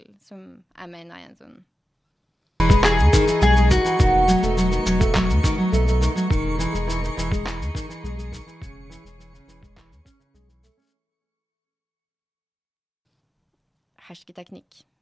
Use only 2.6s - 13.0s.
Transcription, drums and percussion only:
2.70 kick, shaker
2.84 clap, shaker
2.99 shaker
3.13 kick, shaker
3.28 shaker
3.42 shaker
3.57 shaker
3.71 kick, shaker
3.86 shaker
4.00 kick, shaker
4.29 shaker
4.43 shaker
4.58 shaker
4.72 shaker
4.86 shaker
5.01 kick, shaker
5.15 kick, clap, shaker
5.30 shaker
5.44 kick, shaker
5.74 shaker
5.88 shaker
6.02 shaker
6.17 shaker
6.31 kick, shaker
6.60 shaker
6.75 shaker
6.90 shaker
7.04 shaker
7.19 shaker
7.32 kick, shaker
7.47 clap, shaker
7.62 shaker
7.75 kick, shaker
7.91 shaker
8.05 shaker
8.19 shaker
8.33 kick, shaker
8.48 shaker
8.62 kick, shaker
8.92 shaker
9.06 shaker
9.21 shaker
9.35 shaker
9.49 shaker
9.63 kick, shaker
9.77 kick, clap, shaker
9.92 shaker
10.06 kick, shaker
10.21 shaker
10.35 shaker
10.49 shaker
10.64 shaker
10.78 shaker
10.81 shaker
10.84 shaker
10.86 shaker
10.88 shaker
10.90 shaker

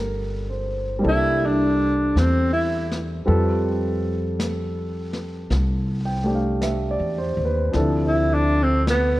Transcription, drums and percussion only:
1.05 brush sweep
2.17 brush sweep, snare, hi-hat pedal
2.91 snare
3.27 brush sweep
4.40 brush sweep, snare, hi-hat pedal
5.13 snare
5.51 brush sweep, snare
6.62 brush sweep, snare, hi-hat pedal
7.74 brush sweep, snare
8.87 brush sweep, snare, hi-hat pedal

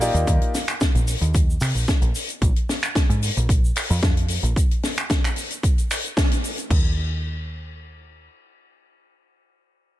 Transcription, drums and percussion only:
0.01 open hi-hat, cabasa, shaker
0.15 closed hi-hat, cabasa, shaker
0.27 kick, closed hi-hat, cabasa, shaker
0.42 closed hi-hat
0.54 snare, open hi-hat, cabasa, shaker
0.68 finger snap, closed hi-hat, cabasa, shaker
0.80 kick, snare, closed hi-hat, cabasa, shaker
0.95 closed hi-hat, shaker
1.08 open hi-hat, cabasa, shaker
1.22 closed hi-hat, cabasa, shaker
1.34 kick, closed hi-hat, cabasa, shaker
1.50 shaker
1.61 finger snap, open hi-hat, cabasa, shaker
1.75 cabasa, shaker
1.87 kick, snare, closed hi-hat, cabasa, shaker
2.02 closed hi-hat, cabasa
2.15 open hi-hat, cabasa, shaker
2.28 closed hi-hat, cabasa, shaker
2.42 kick, closed hi-hat, shaker
2.56 closed hi-hat
2.69 snare, open hi-hat, shaker
2.83 finger snap, closed hi-hat, shaker
2.95 kick, snare, closed hi-hat, shaker
3.10 closed hi-hat, shaker
3.23 open hi-hat, shaker
3.37 closed hi-hat, shaker
3.49 kick, closed hi-hat, shaker
3.65 shaker
3.76 finger snap, open hi-hat, shaker
3.91 shaker
4.02 kick, snare, closed hi-hat, shaker
4.17 closed hi-hat
4.28 open hi-hat, shaker
4.44 closed hi-hat, shaker
4.56 kick, closed hi-hat, shaker
4.71 closed hi-hat
4.83 snare, open hi-hat, shaker
4.97 finger snap, closed hi-hat, shaker
5.10 kick, snare, closed hi-hat, shaker
5.24 finger snap, closed hi-hat, shaker
5.36 open hi-hat, shaker
5.50 closed hi-hat, shaker
5.63 kick, closed hi-hat, shaker
5.78 closed hi-hat, shaker
5.90 finger snap, open hi-hat, shaker
6.04 closed hi-hat, shaker
6.17 kick, snare, closed hi-hat, shaker
6.31 closed hi-hat, shaker
6.44 open hi-hat, shaker
6.58 closed hi-hat, shaker
6.70 kick, crash

